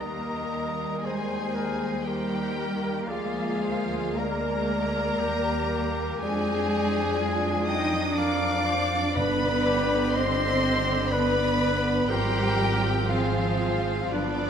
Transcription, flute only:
0, 0, Header, 1, 2, 480
1, 0, Start_track
1, 0, Tempo, 1025641
1, 7, Time_signature, 3, 2, 24, 8
1, 1447, Tempo, 1086957
1, 1927, Tempo, 1032702
1, 2407, Tempo, 990099
1, 4807, Tempo, 972447
1, 5767, Tempo, 1016949
1, 6896, End_track
2, 0, Start_track
2, 0, Title_t, "Flute"
2, 0, Program_c, 0, 73
2, 0, Note_on_c, 0, 75, 44
2, 355, Note_off_c, 0, 75, 0
2, 492, Note_on_c, 0, 72, 46
2, 966, Note_on_c, 0, 70, 50
2, 973, Note_off_c, 0, 72, 0
2, 1450, Note_on_c, 0, 68, 53
2, 1457, Note_off_c, 0, 70, 0
2, 1929, Note_on_c, 0, 74, 71
2, 1936, Note_off_c, 0, 68, 0
2, 2772, Note_off_c, 0, 74, 0
2, 2896, Note_on_c, 0, 74, 61
2, 3605, Note_on_c, 0, 79, 67
2, 3612, Note_off_c, 0, 74, 0
2, 3761, Note_off_c, 0, 79, 0
2, 3841, Note_on_c, 0, 77, 67
2, 4325, Note_on_c, 0, 74, 75
2, 4332, Note_off_c, 0, 77, 0
2, 4799, Note_on_c, 0, 75, 86
2, 4806, Note_off_c, 0, 74, 0
2, 5276, Note_on_c, 0, 74, 80
2, 5283, Note_off_c, 0, 75, 0
2, 5754, Note_off_c, 0, 74, 0
2, 5757, Note_on_c, 0, 70, 87
2, 6132, Note_off_c, 0, 70, 0
2, 6239, Note_on_c, 0, 68, 63
2, 6717, Note_on_c, 0, 65, 63
2, 6724, Note_off_c, 0, 68, 0
2, 6896, Note_off_c, 0, 65, 0
2, 6896, End_track
0, 0, End_of_file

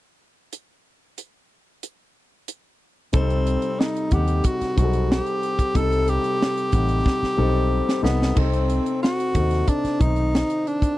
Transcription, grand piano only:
0, 0, Header, 1, 2, 480
1, 0, Start_track
1, 0, Tempo, 653097
1, 387, Time_signature, 4, 2, 24, 8
1, 8066, End_track
2, 0, Start_track
2, 0, Title_t, "Grand piano"
2, 0, Program_c, 0, 0
2, 2299, Note_on_c, 0, 48, 71
2, 2305, Note_on_c, 0, 55, 71
2, 2306, Note_on_c, 0, 63, 68
2, 2307, Note_on_c, 0, 69, 87
2, 2443, Control_c, 0, 64, 127
2, 2795, Note_off_c, 0, 48, 0
2, 2798, Note_off_c, 0, 55, 0
2, 2799, Note_off_c, 0, 63, 0
2, 2800, Note_off_c, 0, 69, 0
2, 3028, Note_on_c, 0, 48, 67
2, 3028, Note_on_c, 0, 55, 56
2, 3032, Note_on_c, 0, 63, 62
2, 3033, Note_on_c, 0, 78, 75
2, 3356, Note_off_c, 0, 48, 0
2, 3356, Note_off_c, 0, 55, 0
2, 3357, Note_off_c, 0, 63, 0
2, 3358, Note_off_c, 0, 78, 0
2, 3503, Note_on_c, 0, 60, 58
2, 3505, Note_on_c, 0, 55, 52
2, 3508, Note_on_c, 0, 63, 59
2, 3511, Note_on_c, 0, 68, 53
2, 3557, Note_off_c, 0, 68, 0
2, 3558, Note_on_c, 0, 69, 66
2, 3997, Note_off_c, 0, 60, 0
2, 3998, Note_off_c, 0, 55, 0
2, 4000, Note_off_c, 0, 63, 0
2, 4025, Note_off_c, 0, 69, 0
2, 4225, Note_on_c, 0, 48, 85
2, 4226, Note_on_c, 0, 55, 73
2, 4229, Note_on_c, 0, 63, 71
2, 4230, Note_on_c, 0, 69, 85
2, 4718, Note_off_c, 0, 48, 0
2, 4719, Note_off_c, 0, 55, 0
2, 4720, Note_off_c, 0, 63, 0
2, 4721, Note_off_c, 0, 69, 0
2, 4944, Note_on_c, 0, 48, 69
2, 4945, Note_on_c, 0, 55, 55
2, 4946, Note_on_c, 0, 63, 52
2, 4950, Note_on_c, 0, 78, 64
2, 5274, Note_off_c, 0, 48, 0
2, 5274, Note_off_c, 0, 55, 0
2, 5275, Note_off_c, 0, 63, 0
2, 5277, Note_off_c, 0, 78, 0
2, 5420, Note_on_c, 0, 60, 83
2, 5421, Note_on_c, 0, 55, 61
2, 5422, Note_on_c, 0, 63, 71
2, 5426, Note_on_c, 0, 69, 79
2, 5752, Note_off_c, 0, 55, 0
2, 5752, Note_off_c, 0, 60, 0
2, 5753, Note_off_c, 0, 63, 0
2, 5755, Note_off_c, 0, 69, 0
2, 5897, Note_on_c, 0, 48, 78
2, 5900, Note_on_c, 0, 55, 65
2, 5904, Note_on_c, 0, 63, 76
2, 5906, Note_on_c, 0, 69, 82
2, 5916, Control_c, 0, 64, 0
2, 6008, Control_c, 0, 64, 127
2, 6094, Note_off_c, 0, 48, 0
2, 6096, Note_off_c, 0, 55, 0
2, 6097, Note_off_c, 0, 63, 0
2, 6098, Note_off_c, 0, 69, 0
2, 6143, Note_on_c, 0, 48, 67
2, 6143, Note_on_c, 0, 60, 70
2, 6147, Note_on_c, 0, 63, 73
2, 6151, Note_on_c, 0, 69, 88
2, 6155, Control_c, 0, 64, 0
2, 6268, Control_c, 0, 64, 127
2, 6637, Note_off_c, 0, 48, 0
2, 6637, Note_off_c, 0, 60, 0
2, 6639, Note_off_c, 0, 63, 0
2, 6641, Note_off_c, 0, 69, 0
2, 6868, Note_on_c, 0, 48, 66
2, 6871, Note_on_c, 0, 60, 56
2, 6873, Note_on_c, 0, 63, 56
2, 6876, Note_on_c, 0, 69, 68
2, 7196, Note_off_c, 0, 48, 0
2, 7197, Note_off_c, 0, 60, 0
2, 7198, Note_off_c, 0, 63, 0
2, 7200, Note_off_c, 0, 69, 0
2, 7344, Note_on_c, 0, 51, 60
2, 7347, Note_on_c, 0, 60, 51
2, 7349, Note_on_c, 0, 63, 53
2, 7352, Note_on_c, 0, 72, 60
2, 7838, Note_off_c, 0, 51, 0
2, 7839, Note_off_c, 0, 60, 0
2, 7840, Note_off_c, 0, 63, 0
2, 7842, Note_off_c, 0, 72, 0
2, 8066, End_track
0, 0, End_of_file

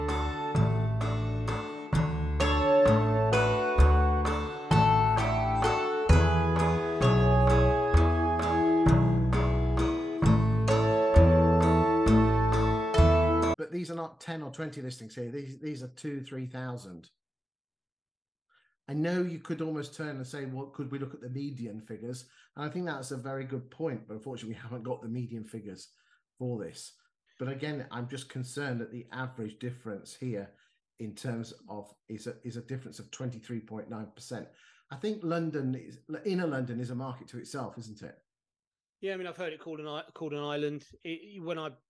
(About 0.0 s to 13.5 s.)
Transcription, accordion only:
0, 0, Header, 1, 2, 480
1, 0, Start_track
1, 0, Key_signature, 2, "major"
1, 0, Tempo, 925926
1, 1009, Time_signature, 9, 3, 24, 8
1, 3405, Tempo, 916031
1, 7061, End_track
2, 0, Start_track
2, 0, Title_t, "Accordion"
2, 0, Program_c, 0, 21
2, 0, Note_on_c, 0, 69, 77
2, 267, Note_off_c, 0, 69, 0
2, 1246, Note_on_c, 0, 69, 92
2, 1707, Note_off_c, 0, 69, 0
2, 1719, Note_on_c, 0, 66, 89
2, 2183, Note_off_c, 0, 66, 0
2, 2440, Note_on_c, 0, 66, 71
2, 2666, Note_off_c, 0, 66, 0
2, 2681, Note_on_c, 0, 64, 70
2, 2906, Note_off_c, 0, 64, 0
2, 2920, Note_on_c, 0, 66, 77
2, 3145, Note_off_c, 0, 66, 0
2, 3162, Note_on_c, 0, 68, 85
2, 3623, Note_off_c, 0, 68, 0
2, 3640, Note_on_c, 0, 68, 93
2, 4585, Note_off_c, 0, 68, 0
2, 5569, Note_on_c, 0, 69, 96
2, 6744, Note_off_c, 0, 69, 0
2, 6749, Note_on_c, 0, 64, 86
2, 7061, Note_off_c, 0, 64, 0
2, 7061, End_track
0, 0, End_of_file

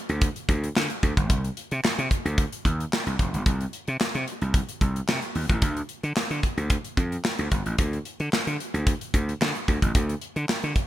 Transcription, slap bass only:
0, 0, Header, 1, 3, 480
1, 0, Start_track
1, 0, Tempo, 540541
1, 1155, Time_signature, 4, 2, 24, 8
1, 9648, End_track
2, 0, Start_track
2, 0, Title_t, "Slap bass"
2, 0, Program_c, 0, 36
2, 82, Note_on_c, 0, 38, 87
2, 246, Note_off_c, 0, 38, 0
2, 434, Note_on_c, 0, 38, 94
2, 598, Note_off_c, 0, 38, 0
2, 677, Note_on_c, 0, 50, 107
2, 763, Note_off_c, 0, 50, 0
2, 916, Note_on_c, 0, 38, 85
2, 1002, Note_off_c, 0, 38, 0
2, 1041, Note_on_c, 0, 31, 79
2, 1153, Note_off_c, 0, 31, 0
2, 1153, Note_on_c, 0, 36, 108
2, 1317, Note_off_c, 0, 36, 0
2, 1524, Note_on_c, 0, 48, 97
2, 1601, Note_off_c, 0, 48, 0
2, 1763, Note_on_c, 0, 48, 99
2, 1839, Note_off_c, 0, 48, 0
2, 2001, Note_on_c, 0, 38, 85
2, 2165, Note_off_c, 0, 38, 0
2, 2354, Note_on_c, 0, 39, 97
2, 2518, Note_off_c, 0, 39, 0
2, 2722, Note_on_c, 0, 36, 85
2, 2799, Note_off_c, 0, 36, 0
2, 2836, Note_on_c, 0, 29, 72
2, 2922, Note_off_c, 0, 29, 0
2, 2965, Note_on_c, 0, 31, 86
2, 3041, Note_off_c, 0, 31, 0
2, 3074, Note_on_c, 0, 36, 99
2, 3238, Note_off_c, 0, 36, 0
2, 3444, Note_on_c, 0, 48, 96
2, 3521, Note_off_c, 0, 48, 0
2, 3684, Note_on_c, 0, 48, 99
2, 3760, Note_off_c, 0, 48, 0
2, 3922, Note_on_c, 0, 36, 99
2, 4086, Note_off_c, 0, 36, 0
2, 4273, Note_on_c, 0, 36, 89
2, 4437, Note_off_c, 0, 36, 0
2, 4517, Note_on_c, 0, 48, 94
2, 4603, Note_off_c, 0, 48, 0
2, 4753, Note_on_c, 0, 39, 79
2, 4841, Note_off_c, 0, 39, 0
2, 4881, Note_on_c, 0, 33, 88
2, 4992, Note_off_c, 0, 33, 0
2, 4992, Note_on_c, 0, 38, 103
2, 5157, Note_off_c, 0, 38, 0
2, 5359, Note_on_c, 0, 50, 97
2, 5437, Note_off_c, 0, 50, 0
2, 5599, Note_on_c, 0, 50, 97
2, 5677, Note_off_c, 0, 50, 0
2, 5837, Note_on_c, 0, 38, 92
2, 6003, Note_off_c, 0, 38, 0
2, 6192, Note_on_c, 0, 41, 92
2, 6357, Note_off_c, 0, 41, 0
2, 6561, Note_on_c, 0, 38, 95
2, 6639, Note_off_c, 0, 38, 0
2, 6674, Note_on_c, 0, 31, 74
2, 6761, Note_off_c, 0, 31, 0
2, 6800, Note_on_c, 0, 33, 78
2, 6878, Note_off_c, 0, 33, 0
2, 6915, Note_on_c, 0, 38, 99
2, 7079, Note_off_c, 0, 38, 0
2, 7282, Note_on_c, 0, 50, 100
2, 7359, Note_off_c, 0, 50, 0
2, 7521, Note_on_c, 0, 50, 92
2, 7599, Note_off_c, 0, 50, 0
2, 7760, Note_on_c, 0, 38, 85
2, 7925, Note_off_c, 0, 38, 0
2, 8116, Note_on_c, 0, 38, 94
2, 8279, Note_off_c, 0, 38, 0
2, 8354, Note_on_c, 0, 50, 107
2, 8441, Note_off_c, 0, 50, 0
2, 8598, Note_on_c, 0, 38, 81
2, 8684, Note_off_c, 0, 38, 0
2, 8724, Note_on_c, 0, 33, 90
2, 8800, Note_off_c, 0, 33, 0
2, 8835, Note_on_c, 0, 38, 109
2, 8999, Note_off_c, 0, 38, 0
2, 9200, Note_on_c, 0, 50, 93
2, 9278, Note_off_c, 0, 50, 0
2, 9444, Note_on_c, 0, 50, 95
2, 9521, Note_off_c, 0, 50, 0
2, 9648, End_track
3, 0, Start_track
3, 0, Title_t, "Muted slap bass strokes"
3, 1635, Note_on_c, 9, 29, 46
3, 1724, Note_off_c, 9, 29, 0
3, 3557, Note_on_c, 9, 29, 48
3, 3646, Note_off_c, 9, 29, 0
3, 5474, Note_on_c, 9, 29, 52
3, 5563, Note_off_c, 9, 29, 0
3, 7396, Note_on_c, 9, 29, 48
3, 7485, Note_off_c, 9, 29, 0
3, 9317, Note_on_c, 9, 29, 49
3, 9406, Note_off_c, 9, 29, 0
3, 9648, End_track
0, 0, End_of_file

